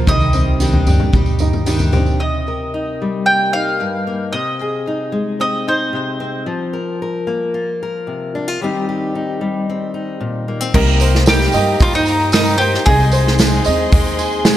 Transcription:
0.07 C2 C3 D#3 G3 D#4 G4 D#5, kick, floor tom, tambourine
0.20 tambourine
0.33 C4, floor tom, tambourine
0.60 C3 D#3 G3 D4 D#4 G4, tambourine
0.73 floor tom, tambourine
0.87 G2 D4 D#4 G4, floor tom, tambourine
1.00 floor tom
1.13 G2 G3 D#4 G4, kick, floor tom, mid tom, tambourine
1.26 tambourine
1.39 D#4, floor tom, tambourine
1.53 floor tom, tambourine
1.66 C3 D#3 G3 D4 D#4 G4, tambourine
1.79 floor tom, tambourine
1.92 C4 D4 D#4 G4, floor tom, mid tom, tambourine
2.06 tambourine
2.20 C3 D#5
2.48 A#4
2.74 D#4
3.02 G3
3.26 A#3 G5
3.53 D#4 F5
3.81 G2
4.07 A#3
4.33 C3 D#5
4.61 G#4
4.87 D#4
5.12 G#3
5.40 C4 D#5
5.68 D#4 C5
5.93 C3
6.20 C4
6.46 F3
6.73 A#4
7.02 A#4
7.27 A#3
7.54 F4
7.83 A#4
8.07 C3
8.35 D4
8.48 F4
8.61 D#3 G3 C4 D#4 G4
8.89 G4
9.15 D#4
9.41 G3
9.69 C4
9.94 D#4
10.21 A#2
10.48 A#3
10.61 C4
10.73 C2 C3 G3 A#3 C4 D#4 G4 A#4 C5 D#5 A#5, kick, crash
10.87 tambourine
11.00 C5, open hi-hat, tambourine
11.15 snare
11.26 C3 G3 A#3 D#4 G4 A#4, snare, open hi-hat, tambourine
11.41 snare
11.52 G2 D#4 G4 D#5, open hi-hat, tambourine
11.57 A#3
11.80 G2 G3 A#3 D#4 F4 G4, kick, open hi-hat
11.93 D#4, tambourine
12.06 A#5, open hi-hat, tambourine
12.20 tambourine
12.32 C3 G3 A#3 D#4 G4 A#4, snare, open hi-hat, tambourine
12.45 tambourine
12.58 A#3 D#4 G4 C5, open hi-hat
12.74 snare
12.85 C2 C3 G#3 C4 D#4 G#4 C5 D#5, kick, open hi-hat
12.90 C6
13.00 tambourine
13.11 C5, open hi-hat, tambourine
13.27 snare
13.38 C3 G#3 C4 D#4 G#4, snare, open hi-hat, tambourine
13.64 D#2 C4 D#4 G#4 D#5, open hi-hat, tambourine
13.92 D#2 G#3 C4 D#4 G#4, kick, open hi-hat
14.06 tambourine
14.19 G#5, open hi-hat, tambourine
14.32 tambourine
14.45 C3 G#3 C4 D#4 G#4, snare, open hi-hat, tambourine

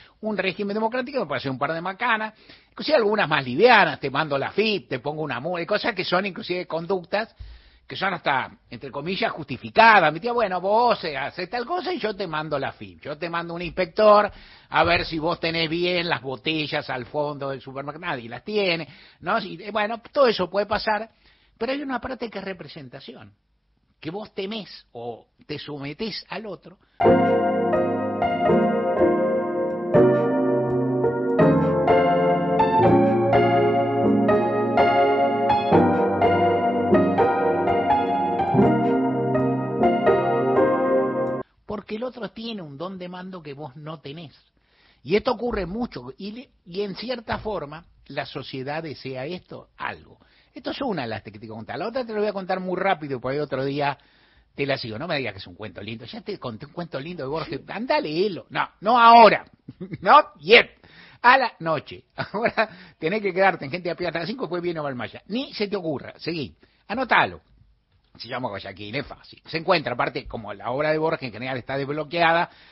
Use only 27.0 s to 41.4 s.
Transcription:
27.01 G#2 F3 A#4 C5 F5
27.05 A#3 C4
27.73 D#5
28.22 F5
28.45 F3 A#4 D#5
28.49 G#3 A#3 C5
28.97 D#4 F4 C5
29.94 C3 F#3 A#3 D#4 F#4 A#4 D5
30.68 F#4
31.04 A#4
31.39 F2 D#3 A3 C#4 A4 C5 D#5
31.88 A4 C5 F5
32.59 A5
32.79 A#2 F3
32.83 G#3 C#5 G5
32.89 C#4
33.33 G#4 C#5 F5
34.03 G#3 A#3 C#4
34.28 G#4 D#5
34.77 G#4 C#5 F5
35.49 G#5
35.71 G2 F3 B3 D#4 A#4 B4 G5
36.22 A#4 B4 F5
36.90 F3 G3 C#4 D#5
37.18 A#4 B4 G5
37.67 F5
37.90 G#5
38.39 G5
38.54 C3
38.58 G3 A#3 F5
38.62 D#4 A#4
39.34 D#5
39.80 A#3 C4 F4 F5
40.06 G4 A#4 D#5
40.56 D#4 G4 C5

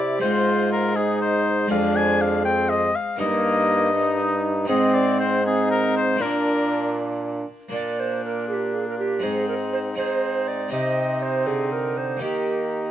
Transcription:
Already playing: C3 C4 E4 G4 D5
0.19 G#2 G#3 C4 D#4 F4 G#4 C5
0.72 A#4
0.96 D#4 G#4
1.22 C5
1.67 F2 G#3 C4 D4 F4 G#4
1.71 F2 F5
1.96 G#5
2.21 F5
2.45 C4 G5
2.69 D#5
2.96 F5
3.16 G2 A#3 D#4 A#4
3.21 D#5
3.94 D#4
4.65 G#2 C4 D#4 G#4
4.69 C4 D#5
4.95 D5
5.20 C5
5.44 C4 D#4 G#4
5.71 A#4
5.97 C5
6.16 A#2 A#3 D4 F4
6.21 D4 D#4 A#4
7.69 A#2 A#3 D4 F4
7.73 D4 D5
8.00 C5
8.25 A#4
8.49 G#4
8.53 G4
8.74 G#4
8.88 A#4
8.99 G4
9.19 G#2 C4 D#4 G#4
9.23 G#2 C4 G#4
9.48 A#4
9.73 C5
9.95 C4 D#4 G#4 C5
10.48 D5
10.68 C3 C4 D#4 G4 D#5
11.23 C5
11.46 C3 D3 G#4
11.72 A#4
11.97 C5
12.17 D#3 A#3 D#4 G4
12.21 D#3 A#3 D#4 G4

